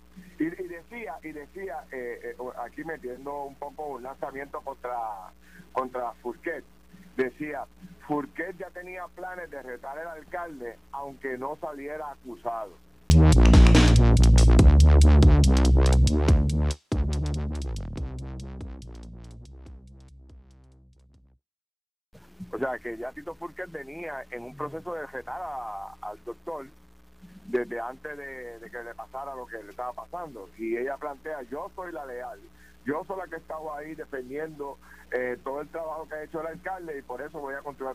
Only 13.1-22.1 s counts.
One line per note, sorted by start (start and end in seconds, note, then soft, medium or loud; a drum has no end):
13.10 13.31 D#2 medium
13.10 closed hi-hat medium
13.32 14.16 A#1 loud
13.32 closed hi-hat medium
13.46 finger snap soft
13.54 kick loud
13.54 snare medium
13.54 open hi-hat medium
13.67 finger snap medium
13.75 snare loud
13.75 closed hi-hat medium
13.88 closed hi-hat soft
13.96 closed hi-hat soft
14.17 14.58 A#1 loud
14.17 closed hi-hat soft
14.24 closed hi-hat medium
14.38 open hi-hat medium
14.59 15.42 D2 loud
14.59 kick loud
14.59 closed hi-hat medium
14.80 closed hi-hat soft
15.01 closed hi-hat medium
15.23 kick loud
15.23 closed hi-hat soft
15.44 16.06 C2 medium
15.44 closed hi-hat medium
15.57 closed hi-hat soft
15.65 closed hi-hat soft
15.86 closed hi-hat soft
15.93 closed hi-hat medium
16.07 16.69 D2 loud
16.07 closed hi-hat medium
16.28 kick loud
16.28 closed hi-hat medium
16.49 closed hi-hat soft
16.71 closed hi-hat medium
16.92 17.96 D2 medium
16.92 kick medium
16.92 closed hi-hat soft
17.13 closed hi-hat medium
17.26 closed hi-hat soft
17.34 closed hi-hat soft
17.55 closed hi-hat soft
17.62 closed hi-hat medium
17.76 closed hi-hat medium
17.97 18.81 C2 medium
17.97 kick loud
17.97 closed hi-hat medium
18.19 closed hi-hat soft
18.40 closed hi-hat medium
18.61 kick loud
18.61 closed hi-hat soft
18.82 19.44 A#1 medium
18.82 closed hi-hat medium
18.95 closed hi-hat soft
19.03 closed hi-hat soft
19.24 closed hi-hat soft
19.31 closed hi-hat medium
19.45 20.07 C2 medium
19.45 closed hi-hat medium
19.66 kick loud
19.66 closed hi-hat medium
19.88 closed hi-hat medium
20.00 closed hi-hat soft
20.08 20.92 C2 loud
20.08 closed hi-hat medium
20.30 kick loud
20.30 closed hi-hat soft
20.51 closed hi-hat medium
20.64 closed hi-hat soft
20.72 closed hi-hat soft
20.93 21.34 C2 medium
20.93 closed hi-hat soft
21.00 closed hi-hat medium
21.14 kick medium
21.14 closed hi-hat medium